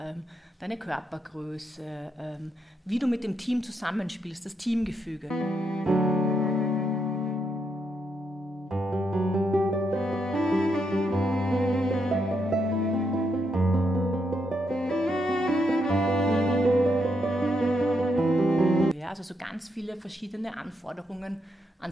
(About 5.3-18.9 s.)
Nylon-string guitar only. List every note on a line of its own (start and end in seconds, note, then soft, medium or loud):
5.30 5.83 E3 medium
5.30 5.84 G3 soft
5.30 5.85 D4 soft
5.86 8.66 D3 soft
5.86 8.67 F#3 soft
5.86 8.67 D4 soft
8.71 11.09 G2 soft
8.92 9.25 G3 soft
9.13 9.33 F#3 soft
9.34 9.66 G3 soft
9.53 9.72 G4 soft
9.73 10.05 D5 soft
9.93 10.13 C5 soft
10.13 10.46 D5 soft
10.33 10.66 D4 soft
10.52 10.85 G3 soft
10.73 11.05 D4 soft
10.92 11.13 G3 soft
11.12 13.47 G2 soft
11.32 11.64 C4 soft
11.51 11.72 B3 soft
11.73 12.04 C4 soft
11.91 12.11 C5 soft
12.11 12.31 E5 soft
12.31 12.51 D5 soft
12.52 12.84 E5 soft
12.72 13.04 E4 soft
12.93 13.25 C4 soft
13.13 13.45 E4 soft
13.33 13.53 C4 soft
13.53 15.82 F#2 soft
13.74 14.04 C4 soft
13.94 14.12 B3 soft
14.13 14.43 C4 soft
14.32 14.51 C5 soft
14.51 14.70 D5 soft
14.71 14.89 C5 soft
14.91 15.20 D5 soft
15.09 15.39 D4 soft
15.28 15.59 C4 soft
15.48 15.78 D4 soft
15.69 15.87 C4 soft
15.89 18.14 G2 soft
16.07 16.37 B3 soft
16.26 16.45 A3 soft
16.47 16.76 B3 soft
16.65 16.86 B4 soft
16.86 17.04 D5 soft
17.05 17.21 C5 soft
17.23 17.52 D5 soft
17.42 17.71 D4 soft
17.61 17.90 B3 soft
17.81 18.10 D4 soft
17.99 18.17 B3 soft
18.18 18.91 E3 medium
18.38 18.70 G3 soft
18.58 18.78 F#3 soft
18.80 18.91 G3 soft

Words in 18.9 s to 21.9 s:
Ja, also so ganz viele verschiedene Anforderungen an